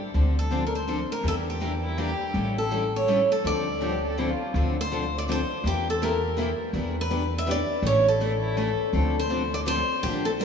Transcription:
0.14 D2 D3 F3 C4 D4 A4
0.39 A4
0.51 D3 F3 C4 D4 A4
0.67 A#4
0.75 C5
0.88 D3 F3 C4 D4 A4
1.12 A#4
1.24 E2 E3 G3 A#3 D4 E4 G4 A#4
1.28 A4
1.50 G4
1.60 E3 G3 A#3 D4 E4 G4 A#4
1.83 E4
1.98 E3 G3 A#3 D4 E4 G4 A#4
2.34 A1 E3 G3 C#4 E4 A4
2.58 A4
2.71 E3 G3 C#4 E4 A4
2.96 C#5
3.08 E3 G3 C#4 E4 A4
3.32 A4
3.44 D2 D3 F3 C4 D4 A4 D5
3.81 D3 F3 C4 D4 G4 A4
4.04 A4
4.18 D3 F3 C4 D4 E4 A4
4.29 F4
4.54 D2 D3 F3 C4 D4 A4
4.81 C5
4.92 D3 F3 C4 D4 A4
5.18 D5
5.28 D3 F3 C4 D4 A4 C5
5.64 E2 E3 A#3 E4 G4
5.90 A4
6.02 E3 A#3 E4 G4 A#4
6.37 E3 A#3 E4 G4
6.73 E2 E3 G3 B3 D4 E4 G4 B4
7.01 B4
7.11 E3 G3 B3 D4 E4 G4 B4
7.38 E5
7.46 E3 G3 B3 D4 E4 G4 B4
7.51 D5
7.82 A1 E3 A3 C#4 E4 A4
7.87 C#5
8.08 A4
8.21 E3 A3 C#4 E4 A4
8.42 E4
8.57 E3 A3 C#4 E4 A4
8.93 D2 D3 F3 C4 D4 A4
9.19 C5
9.30 D3 F3 C4 D4 A4
9.54 D5
9.66 D3 F3 C4 D4 A4 C5
10.03 A#1 D3 F3 A#3 D4 G4
10.25 A4
10.39 D3 F3 A#3 D4 G4 A#4

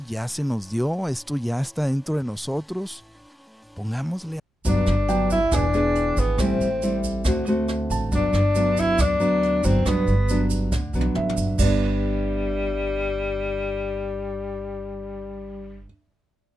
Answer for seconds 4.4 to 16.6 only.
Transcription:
4.65 G1 G2 F#3 B3 D4, kick, closed hi-hat, shaker
4.86 G1, cross-stick, closed hi-hat, shaker
5.08 F#3 B3 D4 G5, closed hi-hat, shaker
5.30 E4, kick, closed hi-hat, shaker
5.52 E1 E3 B3 D4 G#4 G#5, kick, cross-stick, closed hi-hat, shaker
5.73 B3 D4 G#4, closed hi-hat, shaker
5.95 closed hi-hat
6.17 G#1 B3, kick, closed hi-hat, shaker
6.38 A1 A2 G3 C4 E4, kick, cross-stick, closed hi-hat, shaker
6.60 A1, closed hi-hat, shaker
6.82 G3 C4 E4, closed hi-hat, shaker
7.04 kick, closed hi-hat, shaker
7.25 D2 D3 A3 C4 F#4, kick, cross-stick, closed hi-hat, shaker
7.46 A3 C4 F#4, closed hi-hat, shaker
7.68 cross-stick, closed hi-hat, shaker
7.90 A1 A5, kick, closed hi-hat, shaker
8.12 G1 G2 F#3 B3 D4, kick, closed hi-hat, shaker
8.33 G1, cross-stick, closed hi-hat, shaker
8.55 F#3 B3 D4, closed hi-hat, shaker
8.77 E4, kick, closed hi-hat, shaker
8.98 D2 D3 D4, kick, cross-stick, closed hi-hat, shaker
9.20 F#3 B3 D4, closed hi-hat, shaker
9.43 closed hi-hat
9.64 G1 F#3 B3 C4 D4, kick, closed hi-hat, shaker
9.86 G1 G2 F#3 B3 D4, kick, cross-stick, closed hi-hat, shaker
10.07 G1, closed hi-hat, shaker
10.29 F#3 B3 D4, closed hi-hat, shaker
10.50 kick, closed hi-hat, shaker
10.72 D2 D3, kick, snare, shaker
10.93 B1 F#3 B3 D4, shaker
11.01 high tom
11.15 A1 E5, mid tom
11.29 mid tom
11.37 G1, shaker
11.58 G1 G2 G3 D5, kick, crash, shaker
11.62 B3 D4

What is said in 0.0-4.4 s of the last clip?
ya se nos dio, esto ya está dentro de nosotros. Pongámosle